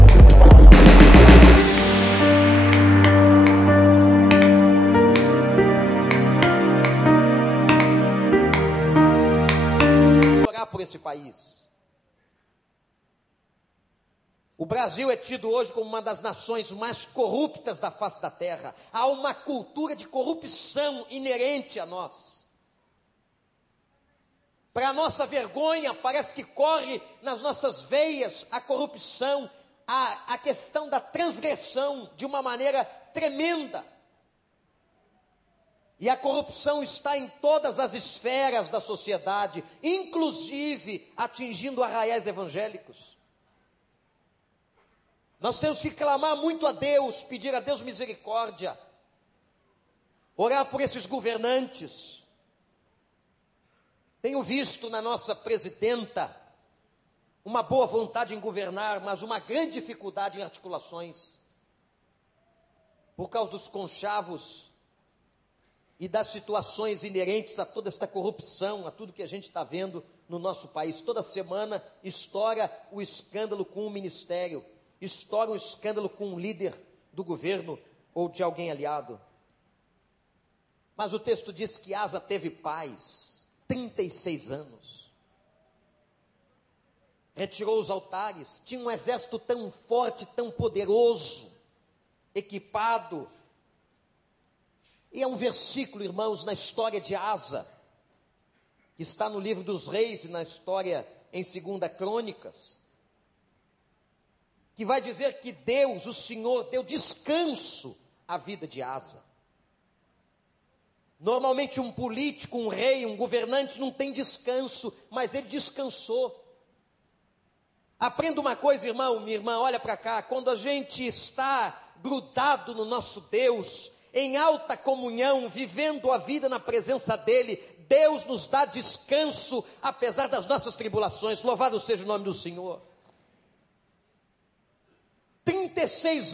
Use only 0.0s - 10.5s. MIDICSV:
0, 0, Header, 1, 7, 480
1, 0, Start_track
1, 0, Key_signature, -2, "minor"
1, 0, Tempo, 422535
1, 1778, Time_signature, 4, 2, 24, 8
1, 11875, End_track
2, 0, Start_track
2, 0, Title_t, "Grand piano"
2, 0, Program_c, 0, 0
2, 1777, Note_on_c, 0, 67, 84
2, 2405, Note_off_c, 0, 67, 0
2, 2498, Note_on_c, 0, 62, 81
2, 3365, Note_off_c, 0, 62, 0
2, 3458, Note_on_c, 0, 62, 84
2, 4086, Note_off_c, 0, 62, 0
2, 4178, Note_on_c, 0, 62, 85
2, 4805, Note_off_c, 0, 62, 0
2, 4898, Note_on_c, 0, 62, 85
2, 5525, Note_off_c, 0, 62, 0
2, 5617, Note_on_c, 0, 70, 88
2, 6245, Note_off_c, 0, 70, 0
2, 6338, Note_on_c, 0, 67, 84
2, 7205, Note_off_c, 0, 67, 0
2, 7299, Note_on_c, 0, 65, 82
2, 7926, Note_off_c, 0, 65, 0
2, 8017, Note_on_c, 0, 63, 85
2, 8645, Note_off_c, 0, 63, 0
2, 8738, Note_on_c, 0, 63, 83
2, 9365, Note_off_c, 0, 63, 0
2, 9458, Note_on_c, 0, 67, 87
2, 10085, Note_off_c, 0, 67, 0
2, 10177, Note_on_c, 0, 63, 83
2, 11045, Note_off_c, 0, 63, 0
2, 11137, Note_on_c, 0, 62, 86
2, 11765, Note_off_c, 0, 62, 0
2, 11875, End_track
3, 0, Start_track
3, 0, Title_t, "Supersaw synth"
3, 0, Program_c, 1, 81
3, 0, Note_on_c, 1, 58, 81
3, 0, Note_on_c, 1, 62, 72
3, 0, Note_on_c, 1, 69, 88
3, 1732, Note_off_c, 1, 58, 0
3, 1733, Note_off_c, 1, 62, 0
3, 1764, Note_off_c, 1, 69, 0
3, 1778, Note_on_c, 1, 43, 75
3, 1778, Note_on_c, 1, 55, 67
3, 1778, Note_on_c, 1, 58, 67
3, 1778, Note_on_c, 1, 62, 67
3, 1778, Note_on_c, 1, 74, 82
3, 5579, Note_off_c, 1, 43, 0
3, 5580, Note_off_c, 1, 62, 0
3, 5619, Note_on_c, 1, 48, 76
3, 5619, Note_on_c, 1, 63, 70
3, 9412, Note_off_c, 1, 55, 0
3, 9413, Note_off_c, 1, 74, 0
3, 9420, Note_off_c, 1, 48, 0
3, 9420, Note_off_c, 1, 63, 0
3, 9458, Note_on_c, 1, 39, 73
3, 9458, Note_on_c, 1, 51, 68
3, 9458, Note_on_c, 1, 67, 70
3, 9458, Note_on_c, 1, 70, 85
3, 11875, Note_off_c, 1, 39, 0
3, 11875, Note_off_c, 1, 51, 0
3, 11875, Note_off_c, 1, 58, 0
3, 11875, Note_off_c, 1, 67, 0
3, 11875, Note_off_c, 1, 70, 0
3, 11875, End_track
4, 0, Start_track
4, 0, Title_t, "Wobble bass"
4, 0, Program_c, 2, 39
4, 462, Note_on_c, 2, 31, 97
4, 559, Note_off_c, 2, 31, 0
4, 578, Note_on_c, 2, 29, 100
4, 1280, Note_off_c, 2, 29, 0
4, 1297, Note_on_c, 2, 34, 102
4, 1759, Note_off_c, 2, 34, 0
4, 11875, End_track
5, 0, Start_track
5, 0, Title_t, "Wobble bass"
5, 0, Program_c, 3, 39
5, 99, Note_on_c, 3, 31, 100
5, 443, Note_off_c, 3, 31, 0
5, 11875, End_track
6, 0, Start_track
6, 0, Title_t, "Downlifter"
6, 0, Program_c, 4, 103
6, 1778, Note_on_c, 4, 60, 66
6, 5618, Note_off_c, 4, 60, 0
6, 11875, End_track
7, 0, Start_track
7, 0, Title_t, "Drums"
7, 98, Note_on_c, 9, 26, 52
7, 98, Note_on_c, 9, 42, 56
7, 212, Note_off_c, 9, 26, 0
7, 212, Note_off_c, 9, 42, 0
7, 223, Note_on_c, 9, 36, 58
7, 336, Note_off_c, 9, 36, 0
7, 339, Note_on_c, 9, 42, 85
7, 453, Note_off_c, 9, 42, 0
7, 578, Note_on_c, 9, 36, 105
7, 692, Note_off_c, 9, 36, 0
7, 818, Note_on_c, 9, 38, 71
7, 818, Note_on_c, 9, 42, 85
7, 932, Note_off_c, 9, 38, 0
7, 932, Note_off_c, 9, 42, 0
7, 978, Note_on_c, 9, 38, 74
7, 1059, Note_on_c, 9, 42, 58
7, 1092, Note_off_c, 9, 38, 0
7, 1138, Note_on_c, 9, 38, 85
7, 1172, Note_off_c, 9, 42, 0
7, 1252, Note_off_c, 9, 38, 0
7, 1298, Note_on_c, 9, 38, 92
7, 1298, Note_on_c, 9, 42, 84
7, 1412, Note_off_c, 9, 38, 0
7, 1412, Note_off_c, 9, 42, 0
7, 1458, Note_on_c, 9, 38, 97
7, 1538, Note_on_c, 9, 46, 98
7, 1572, Note_off_c, 9, 38, 0
7, 1618, Note_on_c, 9, 38, 105
7, 1652, Note_off_c, 9, 46, 0
7, 1732, Note_off_c, 9, 38, 0
7, 1778, Note_on_c, 9, 49, 78
7, 1892, Note_off_c, 9, 49, 0
7, 2018, Note_on_c, 9, 26, 46
7, 2132, Note_off_c, 9, 26, 0
7, 3103, Note_on_c, 9, 26, 52
7, 3216, Note_off_c, 9, 26, 0
7, 3458, Note_on_c, 9, 26, 68
7, 3572, Note_off_c, 9, 26, 0
7, 3938, Note_on_c, 9, 26, 45
7, 4051, Note_off_c, 9, 26, 0
7, 4898, Note_on_c, 9, 26, 68
7, 5011, Note_off_c, 9, 26, 0
7, 5023, Note_on_c, 9, 26, 53
7, 5136, Note_off_c, 9, 26, 0
7, 5858, Note_on_c, 9, 26, 47
7, 5972, Note_off_c, 9, 26, 0
7, 6943, Note_on_c, 9, 26, 53
7, 7056, Note_off_c, 9, 26, 0
7, 7299, Note_on_c, 9, 26, 70
7, 7413, Note_off_c, 9, 26, 0
7, 7778, Note_on_c, 9, 26, 48
7, 7892, Note_off_c, 9, 26, 0
7, 8738, Note_on_c, 9, 26, 73
7, 8852, Note_off_c, 9, 26, 0
7, 8863, Note_on_c, 9, 26, 56
7, 8977, Note_off_c, 9, 26, 0
7, 9697, Note_on_c, 9, 26, 49
7, 9810, Note_off_c, 9, 26, 0
7, 10781, Note_on_c, 9, 26, 59
7, 10895, Note_off_c, 9, 26, 0
7, 11137, Note_on_c, 9, 26, 75
7, 11251, Note_off_c, 9, 26, 0
7, 11617, Note_on_c, 9, 26, 50
7, 11731, Note_off_c, 9, 26, 0
7, 11875, End_track
0, 0, End_of_file